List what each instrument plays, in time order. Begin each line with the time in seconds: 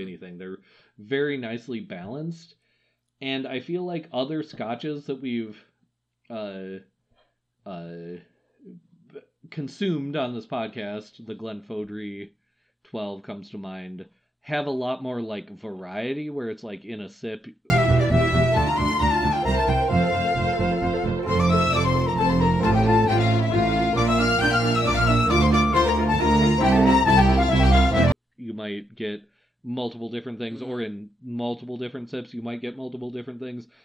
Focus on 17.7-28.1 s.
Already playing: lute E2 E4 C5
17.77 viola section E4, violin section E5, flute E5
17.88 double bass section E1, cello section E2, lute E2, viola section G4
18.00 viola section E4, violin section D5, flute D5
18.11 double bass section E1, cello section E2, lute E2, viola section G4, violin section E5, flute E5
18.24 viola section E4
18.33 double bass section E1, cello section E2, lute E2, viola section G4
18.45 viola section E4
18.52 double bass section D2, lute A3 F4 A4, violin section A5
18.56 cello section D2, lute D2, viola section D4, flute A5
18.67 viola section F4, violin section A#5, flute A#5
18.78 double bass section D2, cello section D2, lute D2, viola section D4, violin section C6, flute C6
18.90 viola section F4
19.00 double bass section D2, lute D2, cello section D2, viola section D4, violin section A#5, flute A#5
19.11 viola section F4, flute A5, violin section A5
19.23 double bass section D2, lute D2, cello section D2, viola section D4
19.33 viola section F4, violin section G5, flute G5
19.42 double bass section C2, cello section C2, lute C4 E4 A#4, viola section C5, flute A#5, violin section A#5
19.57 viola section A#4, flute A5, violin section A5
19.68 double bass section C2, cello section C2, viola section C5, violin section G5, flute G5
19.80 viola section A#4
19.88 double bass section F1, cello section F2, lute C4 F4 A4, viola section C5, violin section F5
19.92 lute F2, flute F5
20.03 viola section A4
20.14 double bass section F1, cello section F2, lute F2, viola section C5
20.26 viola section A4
20.36 double bass section F1, lute F2, cello section F2, viola section C5
20.49 viola section A4
20.59 double bass section F1, cello section F2, lute F2, viola section C5
20.72 viola section A4
20.82 double bass section F1, lute F2, cello section F2, viola section C5
20.95 viola section A4
21.05 double bass section F1, lute F2, cello section F2, viola section C5
21.17 viola section A4
21.23 lute C4 F4 A4
21.27 double bass section F1, lute F2, cello section F2, viola section A4, violin section C5 C6, flute C6
21.39 violin section D5 D6, flute D6
21.51 viola section A4, violin section E5 E6, flute E6
21.72 double bass section F1, lute F2, cello section F2, viola section A4, violin section D5 D6, flute D6
21.83 violin section C5 C6, flute C6
21.96 viola section A4
22.07 violin section A#4 A#5, flute A#5
22.17 double bass section F1, cello section F2, lute F2, violin section A4 A5, viola section A4, flute A5
22.29 violin section C5 C6, flute C6
22.40 viola section A4, violin section A#4 A#5, flute A#5
22.59 cello section A2, lute C4 F4 A4, violin section A4 A5, flute A5
22.64 double bass section A1, lute A2, viola section F4
22.74 violin section G4 G5, flute G5
22.85 viola section F4, violin section A4 A5, flute A5
23.07 double bass section A1, cello section A2, lute A2, viola section F4, violin section G4 G5, flute G5
23.19 violin section F4 F5, flute F5
23.30 viola section F4
23.41 violin section E4 E5, flute E5
23.52 double bass section A1, cello section A2, lute A2, violin section F4 F5, viola section F4, flute F5
23.74 viola section F4
23.93 cello section A#2, lute A#3 F4 D5, viola section D4, flute D6
23.97 double bass section A#1, lute A#2, violin section D5 D6
24.08 violin section E5 E6, flute E6
24.19 viola section D4, violin section F5 F6, flute F6
24.41 double bass section A#1, cello section A#2, lute A#2, viola section D4, violin section G5 G6, flute G6
24.52 violin section F5 F6, flute F6
24.64 viola section D4
24.75 violin section E5 E6, flute E6
24.85 double bass section A#1, cello section A#2, lute A#2, viola section D4, violin section D5 D6, flute D6
24.96 violin section F5 F6, flute F6
25.07 viola section D4, violin section E5 E6, flute E6
25.26 cello section D2, lute A#3 F4 D5, viola section F4, violin section D5
25.30 lute D2, double bass section D2, violin section D6, flute D6
25.40 violin section C5 C6, flute C6
25.51 viola section F4, violin section D5 D6, flute D6
25.74 lute D2, double bass section D2, cello section D2, viola section F4, violin section C5 C6, flute C6
25.85 violin section A#4 A#5, flute A#5
25.96 viola section F4
26.07 violin section A4 A5, flute A5
26.19 double bass section D2, lute D2, cello section D2, viola section F4, violin section A#4 A#5, flute A#5
26.40 viola section F4
26.58 lute C4 E4 G4, viola section E4, flute G5
26.63 double bass section C2, cello section C2, violin section G4 G5
26.72 violin section A4 A5, flute A5
26.84 viola section E4, violin section A#4 A#5, flute A#5
27.05 cello section C2, double bass section C2, viola section E4, violin section A4 A5, flute A5
27.16 violin section G4 G5, flute G5
27.28 viola section E4
27.37 violin section F4 F5, flute F5
27.48 double bass section C2, cello section C2, viola section E4, flute E5, violin section E5
27.53 violin section E4
27.59 violin section G4 G5, flute G5
27.70 viola section E4, violin section F4 F5, flute F5
27.90 lute C4 E4 G4, violin section E4 E5, flute E5
27.95 double bass section E1, lute E2, cello section E2, viola section C4
28.04 violin section D4 D5, flute D5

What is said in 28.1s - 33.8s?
you might get multiple different things or in multiple different sips you might get multiple different things